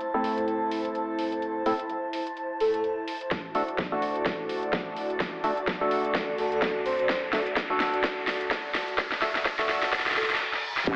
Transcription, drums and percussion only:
0.01 closed hi-hat
0.24 open hi-hat
0.38 closed hi-hat
0.48 closed hi-hat
0.71 open hi-hat
0.85 closed hi-hat
0.95 closed hi-hat
1.19 open hi-hat
1.32 closed hi-hat
1.42 closed hi-hat
1.66 open hi-hat
1.79 closed hi-hat
1.90 closed hi-hat
2.13 open hi-hat
2.27 closed hi-hat
2.37 closed hi-hat
2.60 open hi-hat
2.74 closed hi-hat
2.84 closed hi-hat
3.08 open hi-hat
3.21 closed hi-hat
3.31 kick, snare, closed hi-hat
3.55 open hi-hat
3.68 closed hi-hat
3.78 kick, snare, closed hi-hat
4.02 open hi-hat
4.16 closed hi-hat
4.26 kick, snare, closed hi-hat
4.49 open hi-hat
4.63 closed hi-hat
4.73 kick, snare, closed hi-hat
4.97 open hi-hat
5.10 closed hi-hat
5.20 kick, snare, closed hi-hat
5.44 open hi-hat
5.57 closed hi-hat
5.67 kick, snare, closed hi-hat
5.91 open hi-hat
6.05 closed hi-hat
6.15 kick, snare, closed hi-hat
6.38 open hi-hat
6.52 closed hi-hat
6.62 kick, snare, closed hi-hat
6.86 open hi-hat
6.99 closed hi-hat
7.09 kick, snare, closed hi-hat
7.33 snare, open hi-hat
7.46 closed hi-hat
7.56 kick, snare, closed hi-hat
7.80 snare, open hi-hat
7.94 closed hi-hat
8.04 kick, snare, closed hi-hat
8.27 snare, open hi-hat
8.41 closed hi-hat
8.51 kick, snare, closed hi-hat
8.75 snare, open hi-hat
8.88 closed hi-hat
8.98 kick, snare, closed hi-hat
9.12 snare
9.22 snare, open hi-hat
9.35 snare, closed hi-hat
9.45 kick, snare, closed hi-hat
9.59 snare, open hi-hat
9.69 snare, open hi-hat
9.83 snare, closed hi-hat
9.93 kick, snare, closed hi-hat
9.99 snare
10.06 snare
10.11 snare
10.16 snare, open hi-hat
10.23 snare
10.30 snare, closed hi-hat
10.35 snare
10.40 snare
10.54 snare
10.77 snare
10.87 kick, closed hi-hat, crash, shaker

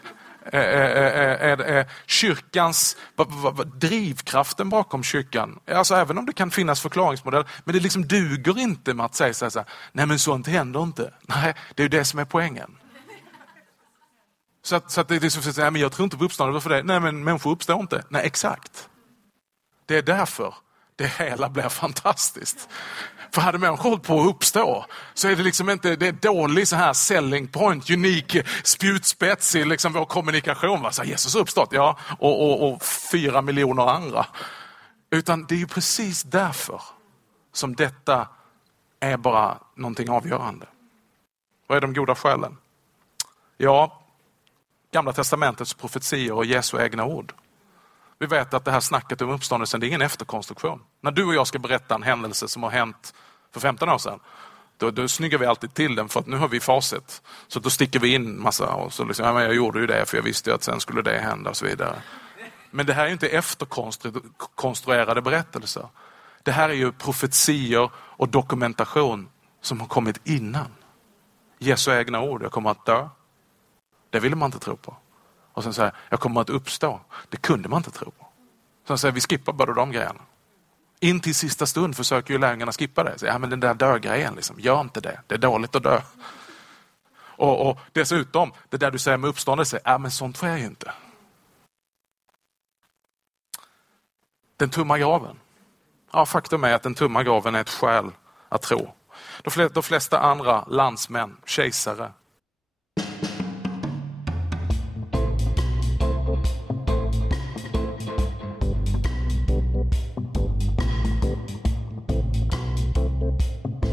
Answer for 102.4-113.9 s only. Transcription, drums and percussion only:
102.97 snare
103.22 snare
103.40 high tom
103.65 high tom
103.83 mid tom
104.27 floor tom
104.52 floor tom
104.70 kick, closed hi-hat
105.14 kick, closed hi-hat
105.39 closed hi-hat
105.57 kick, cross-stick, closed hi-hat
105.82 closed hi-hat
106.01 kick, closed hi-hat
106.44 kick, closed hi-hat
106.88 kick, closed hi-hat
107.12 closed hi-hat
107.31 kick, cross-stick, closed hi-hat
107.57 closed hi-hat
107.74 kick, closed hi-hat
108.00 closed hi-hat
108.18 kick, closed hi-hat
108.61 kick, closed hi-hat
108.86 closed hi-hat
109.04 kick, cross-stick, closed hi-hat
109.29 closed hi-hat
109.48 kick, closed hi-hat
109.92 kick, closed hi-hat
110.34 kick, closed hi-hat
110.60 closed hi-hat
110.79 kick, cross-stick, closed hi-hat
111.04 closed hi-hat
111.22 kick, closed hi-hat
111.48 closed hi-hat
111.65 kick, closed hi-hat
112.09 kick, closed hi-hat
112.34 closed hi-hat
112.51 kick, cross-stick, closed hi-hat
112.77 closed hi-hat
112.95 kick, closed hi-hat
113.40 kick, closed hi-hat
113.83 kick, cross-stick, open hi-hat

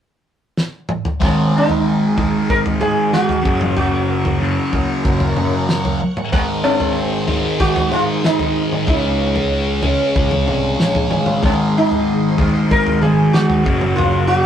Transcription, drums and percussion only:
0.58 snare
0.89 mid tom
1.05 floor tom
1.22 kick, floor tom
1.69 floor tom
2.18 kick, floor tom
2.50 kick
2.66 floor tom
2.81 mid tom
3.13 snare
3.29 floor tom
3.45 kick
3.61 mid tom
3.77 floor tom
4.25 floor tom
4.73 kick, floor tom
5.05 kick
5.20 floor tom
5.37 mid tom
5.69 snare
5.85 floor tom
6.17 mid tom
6.33 kick, floor tom
6.80 floor tom
7.28 floor tom
7.60 kick
7.76 floor tom
7.92 mid tom
8.24 snare
8.39 floor tom
8.72 mid tom
8.87 kick, floor tom
9.36 floor tom
9.83 floor tom
10.16 kick
10.31 floor tom
10.48 mid tom
10.80 snare
10.95 floor tom
11.11 mid tom
11.26 mid tom
11.43 kick, floor tom
11.91 floor tom
12.38 kick, floor tom
12.71 kick
12.87 floor tom
13.03 mid tom
13.34 snare
13.50 floor tom
13.66 kick
13.81 mid tom
13.98 floor tom

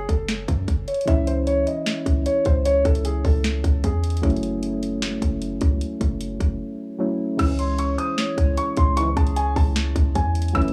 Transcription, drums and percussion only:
0.09 kick, closed hi-hat
0.28 snare, closed hi-hat
0.48 kick, closed hi-hat
0.68 kick, closed hi-hat
0.88 closed hi-hat
0.94 closed hi-hat
1.01 closed hi-hat
1.08 kick, closed hi-hat
1.27 closed hi-hat
1.47 closed hi-hat
1.67 closed hi-hat
1.86 snare, closed hi-hat
2.06 kick, closed hi-hat
2.26 closed hi-hat
2.45 kick, closed hi-hat
2.65 closed hi-hat
2.85 kick, closed hi-hat
2.95 closed hi-hat
3.05 closed hi-hat
3.25 kick, open hi-hat
3.44 snare, closed hi-hat
3.64 kick, closed hi-hat
3.84 kick, closed hi-hat
4.04 closed hi-hat
4.10 closed hi-hat
4.17 closed hi-hat
4.23 kick, closed hi-hat
4.30 closed hi-hat
4.36 closed hi-hat
4.43 closed hi-hat
4.63 closed hi-hat
4.83 closed hi-hat
5.02 snare, closed hi-hat
5.22 kick, closed hi-hat
5.42 closed hi-hat
5.61 kick, closed hi-hat
5.81 closed hi-hat
6.01 kick, closed hi-hat
6.21 closed hi-hat
6.40 kick, closed hi-hat
7.39 kick, closed hi-hat, crash
7.59 closed hi-hat
7.79 closed hi-hat
7.98 closed hi-hat
8.18 snare, closed hi-hat
8.38 kick, closed hi-hat
8.57 closed hi-hat
8.77 kick, closed hi-hat
8.97 closed hi-hat
9.17 kick, closed hi-hat
9.27 closed hi-hat
9.36 closed hi-hat
9.56 kick, open hi-hat
9.76 snare, closed hi-hat
9.96 kick, closed hi-hat
10.15 kick, closed hi-hat
10.35 closed hi-hat
10.42 closed hi-hat
10.48 closed hi-hat
10.55 kick, closed hi-hat
10.62 closed hi-hat
10.68 closed hi-hat

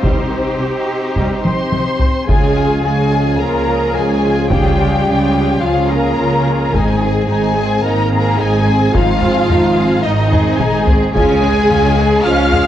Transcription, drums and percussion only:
0.03 taiko
1.16 taiko
1.45 taiko high
1.72 taiko high
2.00 taiko low
2.29 taiko
4.51 taiko
6.74 taiko
8.95 taiko
9.22 taiko low-mid
9.50 taiko low-mid
10.32 taiko low-mid
10.60 taiko mid
10.87 taiko low
11.15 taiko
11.43 taiko low-mid
11.70 taiko low-mid
12.53 taiko low-mid

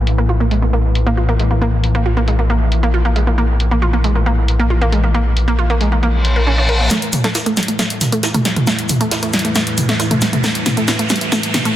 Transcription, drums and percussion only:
0.07 open hi-hat
0.51 open hi-hat
0.95 open hi-hat
1.39 open hi-hat
1.84 open hi-hat
2.28 open hi-hat
2.72 open hi-hat
3.16 open hi-hat
3.60 open hi-hat
4.04 open hi-hat
4.48 open hi-hat
4.92 open hi-hat
5.37 open hi-hat
5.81 open hi-hat
6.25 open hi-hat
6.69 open hi-hat
6.90 snare, closed hi-hat, shaker
7.02 closed hi-hat
7.13 mid tom, open hi-hat, shaker
7.24 snare, closed hi-hat
7.35 snare, closed hi-hat, shaker
7.46 closed hi-hat
7.57 snare, open hi-hat, shaker
7.63 closed hi-hat
7.68 closed hi-hat
7.79 snare, closed hi-hat, shaker
7.90 closed hi-hat
8.01 snare, mid tom, open hi-hat, shaker
8.12 closed hi-hat
8.23 snare, closed hi-hat, shaker
8.34 closed hi-hat, mid tom
8.45 snare, open hi-hat, shaker
8.56 closed hi-hat, mid tom
8.67 snare, closed hi-hat, shaker
8.79 closed hi-hat
8.89 mid tom, open hi-hat, shaker
9.01 closed hi-hat
9.11 snare, closed hi-hat, open hi-hat
9.23 closed hi-hat
9.33 snare, open hi-hat, shaker
9.39 closed hi-hat
9.45 closed hi-hat
9.55 snare, closed hi-hat, shaker
9.67 closed hi-hat
9.77 mid tom, open hi-hat, shaker
9.89 snare, closed hi-hat
9.99 snare, closed hi-hat, shaker
10.11 closed hi-hat, mid tom
10.21 snare, open hi-hat, shaker
10.33 closed hi-hat, mid tom
10.44 snare, closed hi-hat, shaker
10.55 closed hi-hat
10.66 snare, mid tom, open hi-hat, shaker
10.77 closed hi-hat
10.88 snare, closed hi-hat, shaker
10.99 closed hi-hat
11.09 snare, open hi-hat, shaker
11.16 closed hi-hat
11.21 closed hi-hat
11.32 snare, closed hi-hat, shaker
11.43 closed hi-hat
11.54 snare, mid tom, open hi-hat, shaker
11.65 closed hi-hat

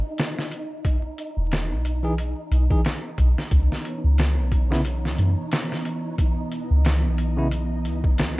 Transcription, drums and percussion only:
0.18 snare, closed hi-hat
0.38 snare
0.51 closed hi-hat
0.85 kick, closed hi-hat
1.18 closed hi-hat
1.52 snare, closed hi-hat
1.85 closed hi-hat
2.18 closed hi-hat
2.52 closed hi-hat
2.70 kick
2.85 snare, closed hi-hat
3.18 kick, closed hi-hat
3.38 snare
3.51 kick, closed hi-hat
3.72 snare
3.85 closed hi-hat
4.18 snare, closed hi-hat
4.52 kick, closed hi-hat
4.72 snare
4.85 closed hi-hat
5.05 snare
5.19 closed hi-hat
5.52 snare, closed hi-hat
5.72 snare
5.85 closed hi-hat
6.18 kick, closed hi-hat
6.52 closed hi-hat
6.85 snare, closed hi-hat
7.18 closed hi-hat
7.51 closed hi-hat
7.85 closed hi-hat
8.04 kick
8.18 snare, closed hi-hat

